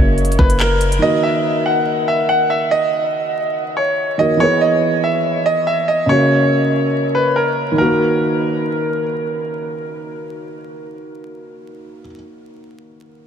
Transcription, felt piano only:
0.00 0.97 C#3 medium
0.00 0.98 A#3 medium
0.00 0.99 F#4 medium
0.00 1.01 A#4 medium
0.99 4.13 D#3 medium
0.99 4.14 A#3 medium
1.03 4.16 F#4 medium
1.03 4.17 A#4 medium
4.18 4.39 D#3 soft
4.18 4.40 A#3 soft
4.18 4.41 F#4 soft
4.18 4.41 A#4 medium
4.37 6.04 E3 medium
4.37 6.05 B3 medium
4.41 6.06 G#4 medium
4.41 6.08 B4 medium
6.06 7.73 C#3 medium
6.06 7.74 A#3 medium
6.10 7.75 F#4 medium
6.10 7.77 A#4 medium
7.71 12.01 D#3 medium
7.76 12.06 A#3 medium
7.81 12.10 F#4 medium
7.85 12.15 A#4 medium

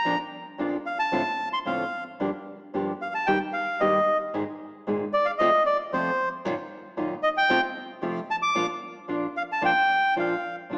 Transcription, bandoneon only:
0.00 0.18 A#5 medium
0.86 0.98 F5 medium
0.99 1.49 A5 medium
1.53 1.59 C6 medium
1.67 2.04 F5 medium
3.02 3.14 F5 medium
3.15 3.28 A5 medium
3.27 3.39 G5 medium
3.53 3.81 F5 medium
3.80 4.17 D#5 medium
5.13 5.27 D5 medium
5.25 5.31 F5 medium
5.38 5.63 D#5 medium
5.66 5.77 D5 medium
5.93 6.29 C5 medium
7.23 7.29 D#5 medium
7.37 7.61 G5 medium
8.31 8.36 A5 medium
8.42 8.67 D6 medium
9.37 9.43 F5 medium
9.52 9.63 A5 medium
9.65 10.14 G5 loud
10.20 10.56 F5 medium

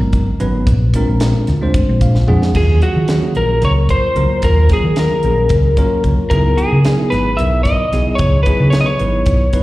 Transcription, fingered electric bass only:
0.00 0.36 G#1 medium
0.41 0.65 G#1 medium
0.67 0.91 A#1 medium
1.08 1.32 A#1 medium
1.48 1.60 D2 medium
1.74 muted fingered electric bass stroke soft
1.89 2.25 A#1 medium
2.29 2.53 F2 medium
2.55 2.79 D#2 medium
2.96 3.20 D#3 medium
3.36 3.60 A#1 medium
3.62 3.87 C#2 medium
4.16 4.28 C#2 medium
4.31 muted fingered electric bass stroke soft
4.42 4.67 D#2 medium
4.84 5.08 D#3 medium
5.24 5.48 A#1 medium
5.50 5.74 C#2 medium
6.04 6.16 C#2 medium
6.18 muted fingered electric bass stroke soft
6.31 6.55 C#2 medium
6.72 6.96 C#3 medium
7.12 7.36 G#1 medium
7.40 7.64 B1 medium
7.93 8.05 B1 medium
8.07 muted fingered electric bass stroke soft
8.19 8.43 C#2 medium
8.60 8.84 C#3 medium
9.01 9.24 G#1 medium
9.26 9.50 B1 medium

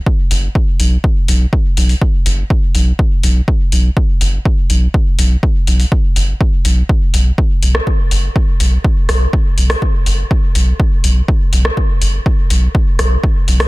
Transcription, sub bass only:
0.31 0.48 F#1 loud
0.80 0.97 B1 medium
1.28 1.46 B1 medium
1.77 1.95 B1 medium
2.26 2.43 F#1 loud
2.75 2.92 B1 medium
3.23 3.41 B1 loud
3.72 3.90 B1 medium
4.21 4.38 F#1 loud
4.70 4.87 B1 loud
5.19 5.36 B1 medium
5.67 5.85 B1 medium
6.16 6.34 F#1 loud
6.65 6.82 B1 loud
7.14 7.31 B1 loud
7.62 7.80 B1 medium
8.11 8.29 F#1 loud
8.60 8.78 B1 medium
9.09 9.26 B1 loud
9.58 9.75 B1 loud
10.06 10.24 F#1 loud
10.55 10.73 B1 loud
11.04 11.21 B1 loud
11.53 11.70 B1 medium
12.02 12.19 F#1 loud
12.50 12.68 B1 medium
12.99 13.17 B1 medium
13.48 13.65 B1 loud

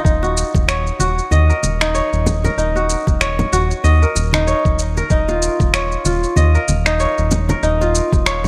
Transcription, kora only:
0.00 0.29 F4 medium
0.00 0.24 A#4 medium
0.04 1.67 D#4 medium
0.23 0.99 F#4 medium
0.68 1.83 C#5 medium
1.00 2.46 F#4 medium
1.31 2.38 D#5 medium
1.49 2.44 A#4 medium
1.81 2.57 D#4 medium
1.95 3.09 C#5 medium
2.44 3.72 A#4 medium
2.58 4.20 D#4 medium
2.76 3.52 F#4 medium
3.21 4.36 C#5 medium
3.53 4.99 F#4 medium
3.84 4.91 D#5 medium
4.03 4.97 A#4 medium
4.34 5.11 D#4 medium
4.47 5.62 C#5 medium
4.97 6.25 A#4 medium
5.11 6.73 D#4 medium
5.29 6.05 F4 medium
5.74 6.89 C#5 medium
6.05 7.57 F4 medium
6.36 7.44 D#5 medium
6.55 7.49 A#4 medium
6.86 7.63 D#4 medium
7.00 8.15 C#5 medium
7.50 8.47 A#4 medium
7.63 8.47 D#4 medium
7.81 8.47 F4 medium
8.26 8.47 C#5 medium

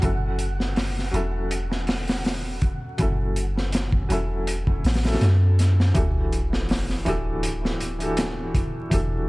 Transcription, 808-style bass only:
0.03 1.10 F#1 medium
1.13 2.78 E1 medium
2.99 4.07 F#1 medium
4.10 4.84 E1 medium
4.84 5.17 A1 loud
5.21 5.92 F#2 medium
5.95 7.03 E1 medium
7.06 8.70 D1 medium
8.91 9.29 E1 loud

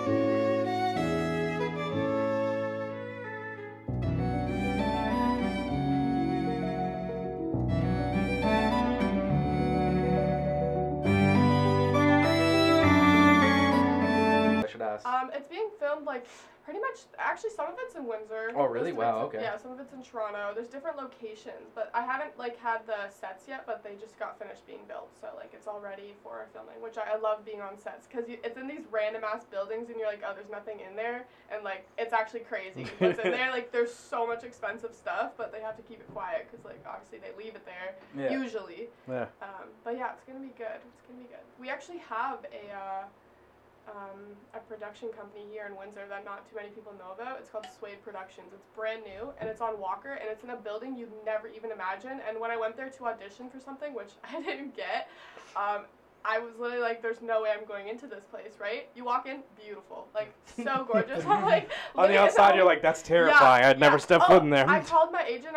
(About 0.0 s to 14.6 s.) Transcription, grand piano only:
0.00 0.06 A2 soft
0.00 0.11 C4 soft
0.00 0.11 D#4 soft
0.00 0.11 F#4 soft
0.06 0.94 A2 medium
0.06 0.95 C#4 soft
0.06 0.95 E4 soft
0.06 0.95 A4 soft
0.96 1.90 E2 medium
0.96 1.90 D4 soft
0.96 1.91 E4 soft
0.96 1.91 G#4 soft
1.92 3.83 A2 soft
1.92 3.83 C#4 soft
1.92 3.83 E4 soft
1.92 3.83 A4 soft
3.88 5.67 B1 medium
4.03 4.28 F#2 soft
4.18 4.43 B3 soft
4.33 4.58 D4 soft
4.49 4.74 F#4 soft
4.64 4.89 B4 soft
4.79 5.04 D5 medium
4.94 5.19 F#5 soft
5.10 5.34 D5 soft
5.25 5.50 B4 soft
5.40 5.65 F#4 soft
5.55 5.71 D4 soft
5.70 7.49 C#2 medium
5.85 6.10 C#3 soft
6.01 6.26 A#3 soft
6.16 6.41 E4 soft
6.32 6.57 F#4 soft
6.47 6.72 A#4 soft
6.63 6.87 E5 medium
6.78 7.03 F#5 medium
6.94 7.18 E5 soft
7.09 7.33 A#4 soft
7.24 7.48 F#4 soft
7.39 7.54 E4 soft
7.53 9.25 B1 medium
7.68 7.92 F#2 soft
7.83 8.07 B3 soft
7.98 8.22 D4 medium
8.13 8.36 F#4 medium
8.28 8.51 B4 medium
8.42 8.66 D5 medium
8.57 8.80 F#5 medium
8.72 8.95 D5 medium
8.86 9.09 B4 medium
9.01 9.24 F#4 medium
9.15 9.30 D4 medium
9.30 11.01 D2 medium
9.44 9.67 D3 medium
9.59 9.82 B3 medium
9.74 9.97 D4 medium
9.88 10.11 F#4 medium
10.03 10.26 B4 medium
10.17 10.40 D5 medium
10.32 10.55 F#5 medium
10.46 10.70 D5 medium
10.61 10.85 B4 medium
10.75 10.99 F#4 medium
10.90 11.05 D4 medium
11.05 12.79 G2 medium
11.20 11.44 D3 medium
11.34 11.58 B3 medium
11.49 11.73 D4 medium
11.65 11.89 G4 medium
11.79 12.03 B4 medium
11.94 12.18 D5 medium
12.09 12.33 G5 medium
12.24 12.47 D5 medium
12.39 12.62 B4 medium
12.53 12.77 G4 medium
12.68 12.83 D4 medium
12.82 14.57 F#2 medium
12.97 13.21 F#3 medium
13.13 13.37 A3 medium
13.28 13.51 D4 medium
13.43 13.66 A4 medium
13.58 13.81 D4 medium
13.73 13.96 D5 medium
13.87 14.11 A5 medium
14.03 14.26 D5 medium
14.18 14.41 A4 medium
14.33 14.56 D4 medium
14.47 14.62 A3 medium

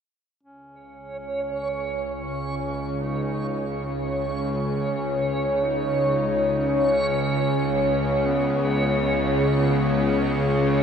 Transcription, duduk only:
0.43 3.03 C#4 medium
3.02 4.07 D#4 loud
4.27 4.34 D#4 medium
4.32 5.65 C#4 medium
5.63 6.95 D#4 loud
6.93 8.26 C#4 medium
8.25 9.29 B3 medium
9.54 10.49 B3 medium

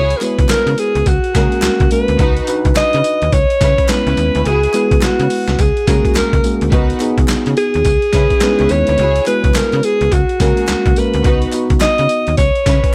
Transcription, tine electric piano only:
0.21 1.06 G#3 medium
0.21 1.06 B3 medium
0.21 1.06 E4 medium
0.21 1.06 F#4 medium
0.21 1.07 B4 medium
1.35 1.87 G#3 medium
1.35 1.87 A#3 medium
1.35 1.87 C#4 medium
1.35 1.87 F#4 medium
1.35 1.87 A#4 loud
1.91 2.17 G#3 medium
1.91 2.17 A#3 medium
1.91 2.17 C#4 medium
1.91 2.18 F#4 medium
1.91 2.18 A#4 medium
2.20 2.46 D#4 medium
2.20 2.46 F#4 medium
2.20 2.46 B4 medium
2.48 2.56 D4 medium
2.48 3.33 F#4 medium
2.48 3.33 B4 loud
2.55 3.36 D#4 medium
3.89 4.46 G#3 medium
3.89 4.46 B3 medium
3.89 4.46 C#4 medium
3.89 4.46 E4 medium
3.89 4.46 B4 loud
4.74 5.59 G#3 medium
4.74 5.59 B3 medium
4.74 5.59 E4 medium
4.74 5.59 F#4 medium
4.74 5.59 B4 medium
5.87 6.39 G#3 medium
5.87 6.40 A#3 medium
5.87 6.40 C#4 medium
5.87 6.40 F#4 medium
5.87 6.40 A#4 medium
6.44 6.70 G#3 medium
6.44 6.70 A#3 medium
6.44 6.70 C#4 medium
6.44 6.70 F#4 medium
6.44 6.70 G#4 medium
6.72 6.98 B3 medium
6.72 6.98 D#4 medium
6.72 6.98 F#4 loud
7.00 7.85 B3 loud
7.00 7.86 D#4 medium
7.00 7.86 G#4 loud
8.42 8.99 G#3 loud
8.42 8.99 B3 medium
8.42 8.99 C#4 loud
8.42 8.50 D#4 medium
8.42 8.99 B4 loud
8.50 9.02 E4 medium
9.27 10.12 G#3 medium
9.27 10.12 B3 medium
9.27 10.12 E4 medium
9.27 10.12 F#4 medium
9.27 10.12 B4 medium
10.40 10.92 G#3 medium
10.40 10.93 A#3 medium
10.40 10.93 C#4 medium
10.40 10.93 F#4 medium
10.40 10.93 A#4 loud
10.97 11.23 G#3 medium
10.97 11.23 A#3 medium
10.97 11.23 C#4 medium
10.97 11.23 F#4 medium
10.97 11.23 A#4 medium
11.25 11.51 B3 medium
11.25 11.51 D#4 medium
11.25 11.52 F#4 medium
11.53 12.38 B3 medium
11.53 12.38 D#4 medium
11.53 12.39 F#4 loud

